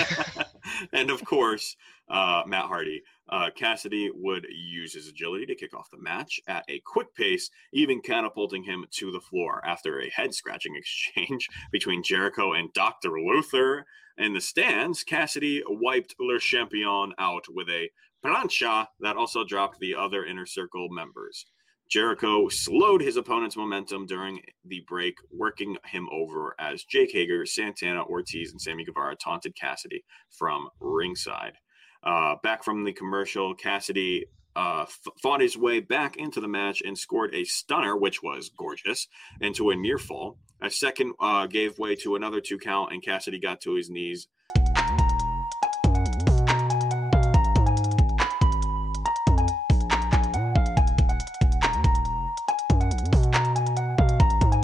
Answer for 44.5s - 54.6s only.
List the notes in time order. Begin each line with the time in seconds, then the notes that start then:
Already playing: F#5
44.56 D#1, kick, closed hi-hat
44.66 closed hi-hat
44.77 A#5, clap, closed hi-hat
44.88 D#2, closed hi-hat
44.98 D#1 A#5, kick, closed hi-hat
45.09 closed hi-hat
45.19 closed hi-hat
45.31 F1
45.52 closed hi-hat
45.63 G#5, closed hi-hat
45.73 closed hi-hat
45.84 F#2, kick, closed hi-hat
45.95 F#5, closed hi-hat
46.06 A#1, closed hi-hat
46.13 F#2, closed hi-hat
46.20 closed hi-hat
46.27 B2, kick, open hi-hat
46.38 closed hi-hat
46.48 A#5, clap, closed hi-hat
46.59 closed hi-hat
46.70 G#5, closed hi-hat
46.81 closed hi-hat
46.91 F#5, closed hi-hat
47.13 B2 F5, kick
47.23 closed hi-hat
47.34 G#1 A#5, kick, closed hi-hat
47.44 closed hi-hat
47.56 G#2, kick, closed hi-hat
47.66 G#5, closed hi-hat
47.77 closed hi-hat
47.84 closed hi-hat
47.91 closed hi-hat
47.98 G#1, kick, closed hi-hat
48.09 closed hi-hat
48.20 B5, clap, closed hi-hat
48.30 closed hi-hat
48.41 G#1 B5, kick, closed hi-hat
48.52 closed hi-hat
48.62 closed hi-hat
48.95 closed hi-hat
49.05 A#5, closed hi-hat
49.16 closed hi-hat
49.27 F2, kick, closed hi-hat
49.38 G#5, closed hi-hat
49.48 closed hi-hat
49.70 A#1, kick, open hi-hat
49.81 closed hi-hat
49.91 A#5, clap, closed hi-hat
50.02 closed hi-hat
50.13 A#1 G#5, kick, clap, closed hi-hat
50.24 closed hi-hat
50.34 A#2 F#5, closed hi-hat
50.55 A#1 F5, kick
50.66 closed hi-hat
50.77 D#1 G#5, kick, closed hi-hat
50.87 closed hi-hat
50.98 D#1, kick, closed hi-hat
51.09 F#5, closed hi-hat
51.20 closed hi-hat
51.27 closed hi-hat
51.34 closed hi-hat
51.41 D#1, kick, closed hi-hat
51.52 closed hi-hat
51.63 A#5, clap, closed hi-hat
51.73 D#2, closed hi-hat
51.84 D#1 A#5, kick, closed hi-hat
51.95 closed hi-hat
52.05 closed hi-hat
52.16 F1
52.37 closed hi-hat
52.48 G#5, closed hi-hat
52.59 closed hi-hat
52.70 F#2, kick, closed hi-hat
52.80 F#5, closed hi-hat
52.91 A#1, closed hi-hat
52.98 F#2, closed hi-hat
53.06 closed hi-hat
53.13 B2, kick, open hi-hat
53.23 closed hi-hat
53.34 A#5, clap, closed hi-hat
53.45 closed hi-hat
53.56 G#5, closed hi-hat
53.66 closed hi-hat
53.77 F#5, closed hi-hat
53.98 B2 F5, kick
54.09 closed hi-hat
54.20 G#1 A#5, kick, closed hi-hat
54.30 closed hi-hat
54.41 G#2, kick, closed hi-hat
54.52 G#5, closed hi-hat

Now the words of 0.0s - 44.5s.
and of course, uh, Matt Hardy. Uh, Kassidy would use his agility to kick off the match at a quick pace, even catapulting him to the floor after a head scratching exchange between Jericho and Dr. Luther. In the stands, Kassidy wiped Le Champion out with a plancha that also dropped the other inner circle members. Jericho slowed his opponent's momentum during the break, working him over as Jake Hager, Santana, Ortiz, and Sammy Guevara taunted Kassidy from ringside. Uh, back from the commercial, Kassidy uh, f- fought his way back into the match and scored a stunner, which was gorgeous, into a near fall. A second uh, gave way to another two count, and Kassidy got to his knees,